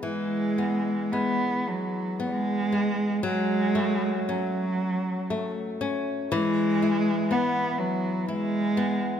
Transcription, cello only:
X:1
M:3/4
L:1/8
Q:1/4=58
K:E
V:1 name="Cello" clef=bass
G,2 B, F, G,2 | G,2 F,3 z | G,2 B, F, G,2 |]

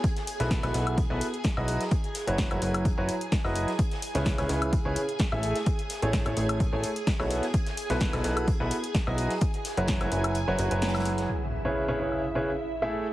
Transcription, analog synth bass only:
X:1
M:4/4
L:1/16
Q:"Swing 16ths" 1/4=128
K:C#m
V:1 name="Analog synth bass" clef=bass
z3 B,,,2 B,,, B,,,3 B,,, z3 B,,,2 z | z3 F,,,2 F,,, F,,,3 F,,, z3 F,,,2 z | z3 C,,2 C,, C,,3 C,, z3 A,,,2 z | z3 A,,,2 A,,, A,,,3 A,,, z3 B,,,2 z |
z3 B,,,2 B,,, B,,,3 B,,, z3 B,,,2 z | z3 F,,,2 F,,, F,,,3 F,,, F,,, F,,,4- F,,, | z16 |]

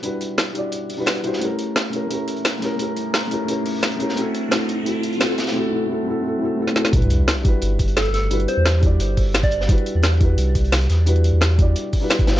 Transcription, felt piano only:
X:1
M:4/4
L:1/16
Q:1/4=174
K:Ador
V:1 name="Felt piano"
[G,DEFB] z4 z [G,DEFd]4- [G,DEFd] [G,DEFB]3 [G,DEFc]2 | [A,^CEG_B]6 [A,CEGB]2 [A,CEGB]6 [A,CEGB]2 | [A,^CEG_B]6 [A,CEGB]2 [A,CEGB]6 [A,CEGB]2 | [A,CEFA]4 [A,CEFA]4 [A,CEFA]4 [A,CEFA]4 |
[A,CEFA]2 [A,CEFA]2 [A,CEFA]2 [A,CEFA]2 [A,CEFA]2 [A,CEFA]2 [A,CEFA]2 [A,CEFA]2 | [G,DEFB]6 [G,DEFB]8- [G,DEFB]2 | [G,DEFB] z4 z [G,DEFd]8- [G,DEFd]2 | [G,DEFB]6 [G,DEFB]8- [G,DEFB]2 |
[G,DEFB] z4 z [G,DEFd]4- [G,DEFd] [G,DEFB]3 [G,DEFc]2 |]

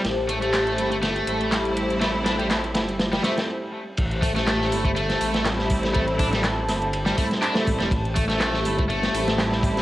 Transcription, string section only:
X:1
M:4/4
L:1/16
Q:"Swing 16ths" 1/4=122
K:Am
V:1 name="String section"
z6 [G,A,CE] z3 [G,A,CE]6- | [G,A,CE]6 [G,A,CE] z3 [G,A,CE]2 z4 | z6 [G,A,CE] z3 [G,A,CE]6- | [G,A,CE]6 [G,A,CE] z3 [G,A,CE]2 z [G,A,CE]2 z |
z6 [G,A,CE] z3 [G,A,CE]6 |]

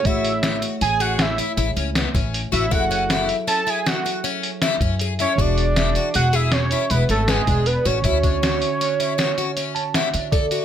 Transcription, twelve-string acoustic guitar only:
X:1
M:7/4
L:1/8
Q:1/4=158
K:A
V:1 name="Twelve-string acoustic guitar"
F2 E F G G2 E E C B, C2 F | E C E2 C E F F C2 E C G E | F2 E F G G2 E E C B, D2 F | E D F2 D E F F C2 E D A F |]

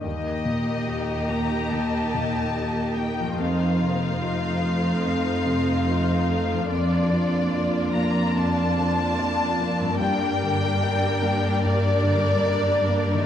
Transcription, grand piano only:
X:1
M:4/4
L:1/8
Q:1/4=72
K:Eblyd
V:1 name="Grand piano"
E,, B,, [Ge] B, E,, B,, [Ge] B, | F,, C, [Fe] A, F,, C, [Fe] A, | F,, F, [Fd] B, F,, F, [Fd] B, | G,, D, [Bd] B, G,, D, [Bd] B, |]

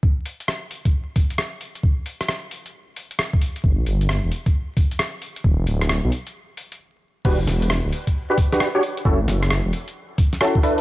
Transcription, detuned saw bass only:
X:1
M:4/4
L:1/16
Q:"Swing 16ths" 1/4=133
K:Edor
V:1 name="Detuned saw bass" clef=bass
z16 | z16 | G,,, B,,, G,,,3 E,,, z8 z2 | D,,, F,,, D,,,3 B,,, z8 z2 |
E,,, G,,, E,,,3 D,,, z8 z2 | F,,, A,,, F,,,3 E,,, z8 z2 |]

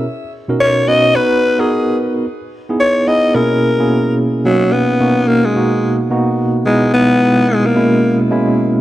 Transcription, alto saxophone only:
X:1
M:4/4
L:1/16
Q:"Swing 16ths" 1/4=109
K:B
V:1 name="Alto saxophone"
z4 c2 d2 B3 G3 z2 | z4 c2 d2 A6 z2 | F,2 B,4 A, G,4 z4 z | G,2 B,4 G, A,4 z4 z |]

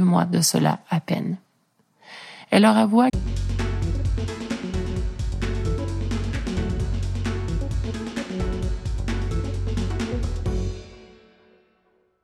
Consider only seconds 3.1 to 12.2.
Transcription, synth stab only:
X:1
M:4/4
L:1/16
Q:"Swing 16ths" 1/4=131
K:F#m
V:1 name="Synth stab"
z4 [A,EF]6 [A,EG] z3 [A,EF] z | z4 [A,EF]6 [A,EG] z3 [A,EF] z | z4 [A,EF]6 [A,EG] z3 [A,EF] z | z4 [A,EF]6 z [A,EF] z4 |
[A,EF]2 z12 z2 |]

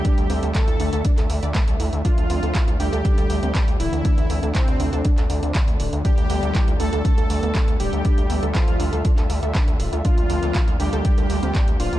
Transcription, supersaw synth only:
X:1
M:4/4
L:1/8
Q:1/4=120
K:Dm
V:1 name="Supersaw synth"
G2 A2 z4 | F3 G4 E- | E2 C2 z4 | G3 A4 G- |
G2 F2 z4 | F3 G4 F |]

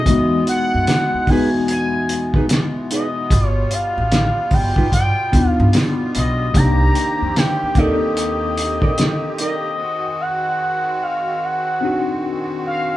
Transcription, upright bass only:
X:1
M:4/4
L:1/16
Q:"Swing 16ths" 1/4=74
K:Cdor
V:1 name="Upright bass" clef=bass
=E,,2 z ^F,, z2 E,,4- E,, z4 z | G,,,2 z A,,,2 z G,,, G,,2 z E,, G,, z2 =B,,,2 | C,,2 z F,, z2 E,,4- E,, z4 z | z16 |]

